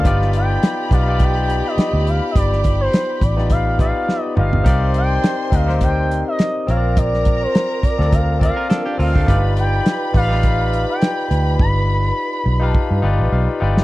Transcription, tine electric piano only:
0.04 B3 D#4 F4 G4 D5
0.91 B3 D#4 F4 G4 D5
1.07 B3 D#4 F4 G4 D5
3.36 B3 D#4 F4 G4 D5
3.79 B3 D#4 F4 G4 D5
4.35 B3 D#4 F4 G4 D#5
4.63 C4 D#4 G4 A#4 D5
5.50 C4 D#4 G4 A#4 D#5
5.66 C4 D#4 G4 A#4 C5
6.67 C4 F4 A#4 C#5
6.77 D5
7.98 C4 F4 A4 A#4 D5
8.39 C4 F4 A#4 D5
8.97 C4 F4 A4 A#4 F5
9.26 D#4 F4 G4 B4 D5
10.13 D#4 F4 G4 B4 D5
10.28 D#4 F4 G4 B4 D5
12.60 D#4 F4 G4 B4 F5
13.02 D#4 F4 G4 B4 D5
13.32 F5
13.60 D#4 F4 G4 B4 D5 G5

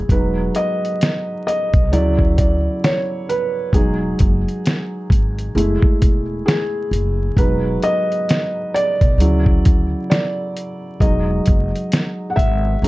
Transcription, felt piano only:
Already playing: G#3 A3 E4 G#4
0.11 F#3 G#3 D#4 B4
0.56 D#5
1.47 D#5
1.92 C#3 F#3 E4 D5
2.38 D5
2.84 C#5
3.29 B4
3.74 F#3 G#3 D#4 G#4
5.55 G#3 A3 E4
6.46 G#4
7.38 F#3 G#3 D#4 B4
7.83 D#5
8.74 D5
9.20 C#3 F#3 E4
10.10 D5
11.01 F#3 G#3 D#4 D#5
12.30 F#5
12.36 E5
12.83 F#3 G#3 C#4

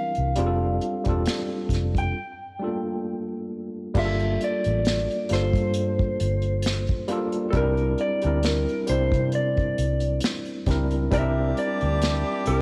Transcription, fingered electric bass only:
0.18 C2
0.38 F1
1.07 E1
1.70 F1
3.96 G1
4.66 A1
5.31 G1
5.54 G2
6.21 G1
7.54 C2
8.25 D2
8.89 C2
9.13 C3
9.79 C2
10.67 C#2
11.12 C2
11.82 D2
12.47 C2

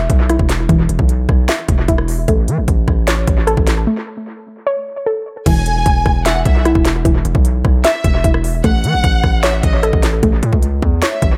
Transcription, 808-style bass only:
0.10 B1
0.39 E1
0.69 E1
0.89 E1
0.99 B1
1.29 B1
1.69 E1
1.88 E1
2.28 A1
2.48 E3
2.58 A1
2.68 A1
2.88 A1
3.27 A1
3.57 A1
5.46 E1
5.86 E1
6.06 E1
6.45 B1
6.75 E1
7.05 E1
7.25 E1
7.35 B1
7.65 B1
8.04 E1
8.24 E1
8.64 A1
8.84 E3
8.94 A1
9.04 A1
9.24 A1
9.63 A1
9.93 A1
10.23 A1
10.43 A2
10.53 C#2
10.82 E2
11.22 A1

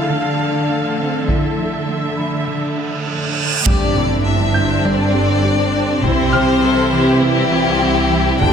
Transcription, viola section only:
Already playing: A4 F5
1.30 E5
3.67 G4
3.96 E4
4.25 D4
4.55 C4
5.44 D4
6.03 E4
6.32 G4
6.62 A4
6.92 G4
7.22 E4
7.52 F4
7.81 E4
8.40 D4

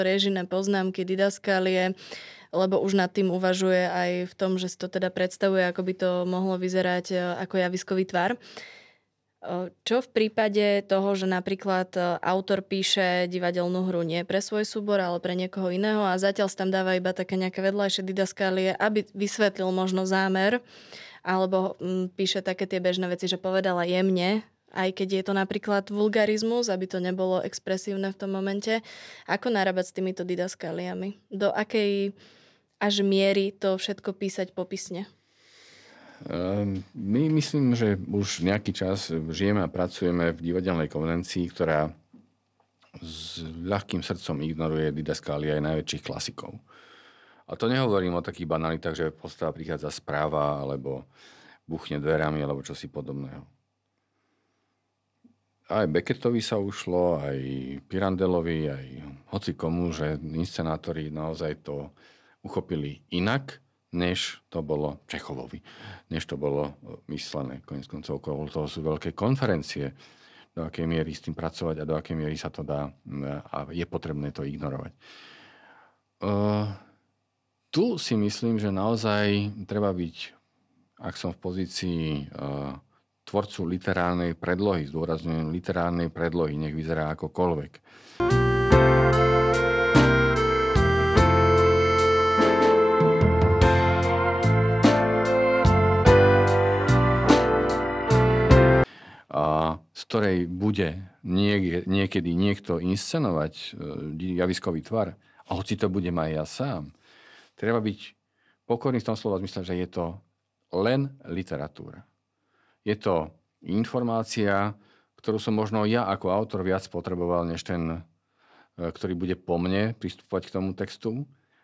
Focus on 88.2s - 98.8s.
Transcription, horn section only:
92.41 A3 C4 E4 A4
93.22 A3 C4 F4 A4
94.04 A#3 A#4
94.44 A3 A4
94.83 A3 A4
95.25 C4 C5
95.64 A3 A4
96.04 B3 D4 F4 B4
96.44 B3 B4
96.85 D4 D5
97.25 A3 A4
98.08 A3 A4
98.12 F3 C4 F4

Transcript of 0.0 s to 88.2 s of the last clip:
režijné poznámky, didaskalie, lebo už nad tým uvažuje aj v tom, že si to teda predstavuje, ako by to mohlo vyzerať ako javiskový tvar. Čo v prípade toho, že napríklad autor píše divadelnú hru nie pre svoj súbor, ale pre niekoho iného a zatiaľ tam dáva iba také nejaké vedľajšie didaskalie, aby vysvetlil možno zámer, alebo mm, píše také tie bežné veci, že povedala jemne, aj keď je to napríklad vulgarizmus, aby to nebolo expresívne v tom momente. Ako narábať s týmito didaskaliami? Do akej až miery to všetko písať popisne? Ehm, my myslím, že už nejaký čas žijeme a pracujeme v divadelnej konvencii, ktorá s ľahkým srdcom ignoruje didaskálie aj najväčších klasikov. A to nehovorím o takých banalitách, že postava prichádza správa, alebo buchne dverami, alebo čosi podobného. Aj Beckettovi sa ušlo, aj Pirandelovi, aj hoci komu, že inscenátori naozaj to uchopili inak, než to bolo Čechovovi, než to bolo myslené. Konec koncov okolo toho sú veľké konferencie, do akej miery s tým pracovať a do akej miery sa to dá a je potrebné to ignorovať. Uh, tu si myslím, že naozaj treba byť, ak som v pozícii uh, tvorcu literárnej predlohy, zdôrazňujem literárnej predlohy, nech vyzerá akokoľvek,